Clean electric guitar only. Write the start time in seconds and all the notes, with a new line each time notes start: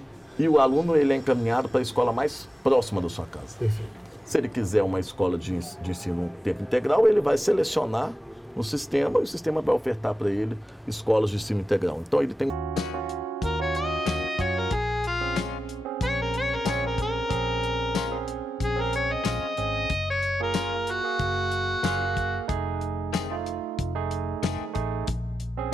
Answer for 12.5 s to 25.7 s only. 12.76 D#3 A#3 C#4 F#4
14.06 D#3 A#3 C#4 F#4
15.36 G#3 C#4 F4
16.65 G#3 C#4 F4
17.95 G#3 C#4 F4
19.24 G#3 C#4 F4
20.54 A#3 C#4 F4
21.83 A#3 C#4 F4
23.13 D#3 A3 C4 G#4
24.43 D#3 A3 C4 G#4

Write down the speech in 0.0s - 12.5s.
e o aluno ele é encaminhado para a escola mais próxima da sua casa. Perfeito. Se ele quiser uma escola de, de ensino tempo integral, ele vai selecionar no sistema e o sistema vai ofertar para ele escolas de ensino integral. Então ele tem